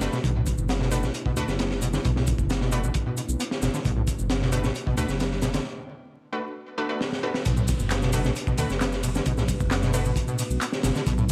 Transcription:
Already playing: analog synth pad A3 B3 D4 F#4 B4
0.01 detuned saw bass F#1, synth stab A3 D4 F#4 B4, acid bass A3, snare, closed hi-hat, shaker
0.13 acid bass B2, snare, shaker
0.24 detuned saw bass B1, acid bass B2, analog synth pad E4, kick, closed hi-hat, shaker
0.36 acid bass A2
0.46 kick, closed hi-hat, shaker
0.58 detuned saw bass F#1, shaker
0.69 acid bass B3, snare, closed hi-hat, shaker
0.80 acid bass B2, snare
0.91 acid bass B2, synth stab A3 D4 F#4 B4, closed hi-hat, shaker
1.03 detuned saw bass A1, acid bass B2, snare, shaker
1.14 closed hi-hat, shaker
1.26 acid bass B2, kick
1.37 detuned saw bass D2, acid bass B2, synth stab A3 D4 F#4 B4, closed hi-hat, shaker
1.48 detuned saw bass F#1, snare, shaker
1.59 acid bass B3, snare, closed hi-hat, shaker
1.71 snare
1.82 acid bass B2, closed hi-hat, shaker
1.93 acid bass D3, snare, shaker
2.05 detuned saw bass B1, acid bass B2, kick, closed hi-hat, shaker
2.16 acid bass A2, snare
2.27 kick, closed hi-hat, shaker
2.38 detuned saw bass F#1, kick, shaker
2.50 acid bass B3, snare, closed hi-hat, shaker
2.61 acid bass B2, snare
2.72 acid bass B2, synth stab A3 D4 F#4 B4, closed hi-hat, shaker
2.84 detuned saw bass A1, acid bass B2, shaker
2.94 kick, closed hi-hat, shaker
3.06 acid bass B2
3.17 acid bass B2, closed hi-hat, shaker
3.29 detuned saw bass B1, shaker
3.40 acid bass B3, closed hi-hat, shaker
3.51 snare
3.62 detuned saw bass F#1, acid bass B2, snare, closed hi-hat, shaker
3.74 acid bass D3, snare, shaker
3.85 detuned saw bass B1, acid bass B2, kick, closed hi-hat, shaker
3.96 acid bass A2
4.07 kick, closed hi-hat, shaker
4.19 detuned saw bass F#1, shaker
4.30 acid bass B3, snare, closed hi-hat, shaker
4.41 acid bass B2, snare
4.52 acid bass B2, synth stab A3 D4 F#4 B4, closed hi-hat, shaker
4.64 detuned saw bass A1, acid bass B2, snare, shaker
4.75 closed hi-hat, shaker
4.86 acid bass B2, kick
4.97 detuned saw bass D2, acid bass B2, synth stab A3 D4 F#4 B4, closed hi-hat, shaker
5.09 detuned saw bass F#1, snare, shaker
5.20 acid bass B3, snare, closed hi-hat, shaker
5.31 snare
5.42 acid bass B2, snare, closed hi-hat, shaker
5.54 acid bass D3, snare, closed hi-hat, shaker
6.32 synth stab A3 D4 F#4 B4
6.55 swell
6.78 synth stab A3 D4 F#4 B4
6.89 synth stab A3 D4 F#4 B4
7.01 snare
7.13 snare
7.23 synth stab A3 D4 F#4 B4
7.34 snare
7.45 detuned saw bass B1, acid bass B2, analog synth pad A3 B3 D4 F#4 B4, kick, closed hi-hat, downlifter, shaker
7.57 acid bass A2, shaker
7.68 kick, closed hi-hat, ride, shaker
7.79 detuned saw bass F#1, shaker
7.91 acid bass B3, snare, clap, closed hi-hat, shaker
8.02 acid bass B2, snare, shaker
8.13 acid bass B2, synth stab A3 D4 F#4 B4, closed hi-hat, ride, shaker
8.25 detuned saw bass A1, acid bass B2, snare, shaker
8.36 closed hi-hat, shaker
8.47 acid bass B2, kick, shaker
8.58 detuned saw bass D2, acid bass B2, synth stab A3 D4 F#4 B4, closed hi-hat, ride, shaker
8.70 detuned saw bass F#1, snare, shaker
8.81 acid bass B3, snare, clap, closed hi-hat, shaker
8.92 snare, shaker
9.03 acid bass B2, closed hi-hat, ride, shaker
9.15 acid bass D3, snare, shaker
9.26 detuned saw bass B1, acid bass B2, kick, closed hi-hat, shaker
9.37 acid bass A2, snare, shaker
9.48 kick, closed hi-hat, ride, shaker
9.60 detuned saw bass F#1, kick, shaker
9.71 acid bass B3, snare, clap, closed hi-hat, shaker
9.83 acid bass B2, snare, shaker
9.94 acid bass B2, synth stab A3 D4 F#4 B4, closed hi-hat, ride, shaker
10.05 detuned saw bass A1, acid bass B2, shaker
10.16 kick, closed hi-hat, shaker
10.28 acid bass B2, shaker
10.39 acid bass B2, closed hi-hat, ride, shaker
10.50 detuned saw bass B1, shaker
10.61 acid bass B3, clap, closed hi-hat, shaker
10.72 snare, shaker
10.83 detuned saw bass F#1, acid bass B2, snare, closed hi-hat, ride, shaker
10.95 acid bass D3, snare, shaker
11.06 detuned saw bass B1, acid bass B2, analog synth pad A4, kick, closed hi-hat, shaker
11.18 acid bass A2, shaker

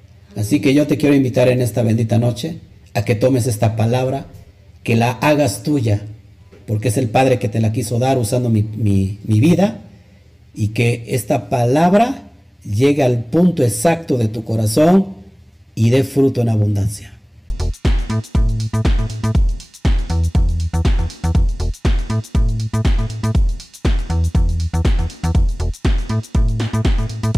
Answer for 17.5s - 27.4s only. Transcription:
17.60 fm bass E1, open hi-hat
17.74 closed hi-hat, cabasa
17.85 kick, snare, closed hi-hat, ride, cabasa
17.99 closed hi-hat, cabasa
18.10 fm bass A2, open hi-hat
18.24 closed hi-hat, cabasa
18.35 fm bass A2, kick, closed hi-hat, ride, cabasa
18.49 closed hi-hat, cabasa
18.60 open hi-hat
18.73 fm bass A2, closed hi-hat, cabasa
18.85 kick, snare, closed hi-hat, ride, cabasa
18.99 fm bass A2, closed hi-hat, cabasa
19.10 fm bass A2, open hi-hat
19.24 fm bass A2, open hi-hat, cabasa
19.35 kick, closed hi-hat, ride, cabasa
19.49 closed hi-hat, cabasa
19.60 open hi-hat
19.74 closed hi-hat, cabasa
19.85 kick, snare, closed hi-hat, ride, cabasa
19.99 closed hi-hat, cabasa
20.10 fm bass E2, open hi-hat
20.24 closed hi-hat, cabasa
20.35 fm bass E2, kick, closed hi-hat, ride, cabasa
20.49 closed hi-hat, cabasa
20.60 open hi-hat
20.73 fm bass E2, closed hi-hat, cabasa
20.85 kick, snare, closed hi-hat, ride, cabasa
20.99 fm bass E2, closed hi-hat, cabasa
21.10 open hi-hat
21.24 fm bass E2, open hi-hat, cabasa
21.35 fm bass E2, kick, closed hi-hat, ride, cabasa
21.49 closed hi-hat, cabasa
21.60 fm bass E1, open hi-hat
21.74 closed hi-hat, cabasa
21.85 kick, snare, closed hi-hat, ride, cabasa
21.99 closed hi-hat, cabasa
22.10 fm bass A2, open hi-hat
22.24 closed hi-hat, cabasa
22.35 fm bass A2, kick, closed hi-hat, ride, cabasa
22.49 closed hi-hat, cabasa
22.60 open hi-hat
22.73 fm bass A2, closed hi-hat, cabasa
22.85 kick, snare, closed hi-hat, ride, cabasa
22.98 fm bass A2, closed hi-hat, cabasa
23.10 fm bass A2, open hi-hat
23.23 fm bass A2, open hi-hat, cabasa
23.35 kick, closed hi-hat, ride, cabasa
23.49 closed hi-hat, cabasa
23.60 open hi-hat
23.74 closed hi-hat, cabasa
23.85 kick, snare, closed hi-hat, ride, cabasa
23.99 closed hi-hat, cabasa
24.10 fm bass E2, open hi-hat
24.24 closed hi-hat, cabasa
24.35 fm bass E2, kick, closed hi-hat, ride, cabasa
24.49 closed hi-hat, cabasa
24.60 open hi-hat
24.74 fm bass E2, closed hi-hat, cabasa
24.85 kick, snare, closed hi-hat, ride, cabasa
24.98 fm bass E2, closed hi-hat, cabasa
25.10 open hi-hat
25.23 fm bass E2, open hi-hat, cabasa
25.35 kick, closed hi-hat, ride, cabasa
25.49 closed hi-hat, cabasa
25.60 fm bass E1, open hi-hat
25.74 closed hi-hat, cabasa
25.85 kick, snare, closed hi-hat, ride, cabasa
25.98 closed hi-hat, cabasa
26.09 fm bass A2, open hi-hat
26.23 closed hi-hat, cabasa
26.35 fm bass A2, kick, closed hi-hat, ride, cabasa
26.48 closed hi-hat, cabasa
26.60 snare, open hi-hat
26.73 fm bass A2, closed hi-hat, cabasa
26.85 kick, snare, closed hi-hat, ride, cabasa
26.98 fm bass A2, closed hi-hat, cabasa
27.09 fm bass A2, open hi-hat
27.23 fm bass A2, open hi-hat, cabasa
27.34 kick, closed hi-hat, ride

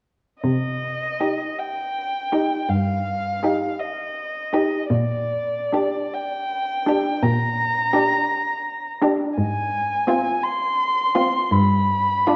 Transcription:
0.43 cello C3, violin D#5
1.20 viola D#4, violin G4
1.58 violin G5
2.32 viola D#4, violin G4
2.69 cello G2, violin F5
3.43 viola D#4, violin G4
3.79 violin D#5
4.53 viola D#4, violin G4
4.91 cello A#2, violin D5
5.73 viola D4, violin G4
6.13 violin G5
6.87 viola D4, violin G4
7.23 cello A#2, violin A#5
7.94 viola D4, violin G4
9.02 viola D4, violin G4
9.38 cello G#2, violin G#5
10.07 viola C4, violin F4
10.42 violin C6
11.15 viola C4, violin F4
11.52 cello G2, violin B5
12.27 viola D4, violin F4

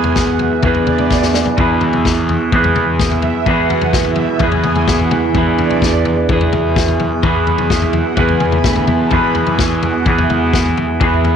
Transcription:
Already playing: picked electric bass E2, clean electric guitar E3 B3 E4 G#4 B4, string machine G#5
0.04 floor tom
0.16 string machine F#5, kick, snare
0.27 floor tom
0.39 string machine E5, floor tom
0.63 picked electric bass E2, clean electric guitar E3 B3 E4 G#4, kick, floor tom, mid tom
0.67 clean electric guitar B4, string machine D5
0.75 floor tom
0.87 floor tom, mid tom
0.98 mid tom
1.11 kick, snare
1.23 snare
1.34 snare
1.46 floor tom
1.57 picked electric bass E2, tanpura B2, clean electric guitar E3 B3 E4 G#4 B4, kick, floor tom
1.81 floor tom
1.93 floor tom
2.05 kick, snare
2.20 tanpura E3
2.29 floor tom
2.52 picked electric bass E2, clean electric guitar E3 B3 E4 G#4 B4, kick, floor tom
2.64 floor tom
2.76 floor tom, mid tom
2.83 tanpura E3
2.99 string machine E5, kick, snare
3.11 floor tom
3.22 floor tom
3.45 tanpura E2, picked electric bass E2, clean electric guitar E3 B3 E4, string machine F#5, kick, floor tom
3.49 clean electric guitar G#4 B4
3.70 floor tom
3.82 floor tom
3.93 string machine E5, kick, snare
4.05 tanpura B2, floor tom
4.16 floor tom
4.39 picked electric bass E2, clean electric guitar E3 B3 E4 G#4, string machine G#5, kick, floor tom, mid tom
4.44 clean electric guitar B4
4.52 floor tom
4.64 floor tom, mid tom
4.68 tanpura E3
4.76 mid tom
4.88 string machine F#5, kick, snare
4.99 floor tom
5.11 string machine E5, floor tom, mid tom
5.29 tanpura E3
5.35 picked electric bass E2, clean electric guitar E3 B3 E4 G#4 B4, string machine D5, kick, floor tom
5.59 floor tom
5.70 floor tom
5.82 kick, snare
5.91 tanpura E2
6.05 floor tom
6.29 picked electric bass E2, clean electric guitar E3 B3 E4 G#4, kick, floor tom
6.33 clean electric guitar B4
6.41 floor tom
6.53 tanpura B2, floor tom, mid tom
6.76 kick, snare
6.88 floor tom
7.00 floor tom
7.16 tanpura E3
7.23 picked electric bass E2, clean electric guitar E3 B3 E4 G#4 B4, kick, floor tom
7.47 floor tom
7.58 floor tom
7.70 string machine E5, kick, snare
7.76 tanpura E3
7.82 floor tom
7.93 string machine F#5, floor tom
8.16 picked electric bass E2, clean electric guitar E3 B3 E4 G#4 B4, string machine G#5, kick, floor tom, mid tom
8.29 floor tom
8.38 tanpura E2, string machine B5, floor tom, mid tom
8.52 mid tom
8.64 picked electric bass D2, kick, snare
8.76 floor tom
8.87 picked electric bass E2, string machine A5, floor tom, mid tom
9.00 tanpura B2
9.11 picked electric bass E2, clean electric guitar E3 B3 E4 G#4, string machine B5, kick, floor tom
9.15 clean electric guitar B4
9.35 string machine G#5, floor tom
9.47 floor tom
9.59 tanpura E3, kick, snare
9.82 string machine F#5, floor tom
10.06 picked electric bass E2, clean electric guitar E3 B3 E4 G#4 B4, string machine E5, kick, floor tom
10.18 floor tom
10.24 tanpura E3
10.30 string machine F#5, floor tom, mid tom
10.53 kick, snare
10.66 floor tom
10.77 floor tom
10.87 tanpura E2
11.00 picked electric bass E2, clean electric guitar E3 B3 E4 G#4 B4, string machine E5, kick, floor tom
11.25 string machine F#5, floor tom

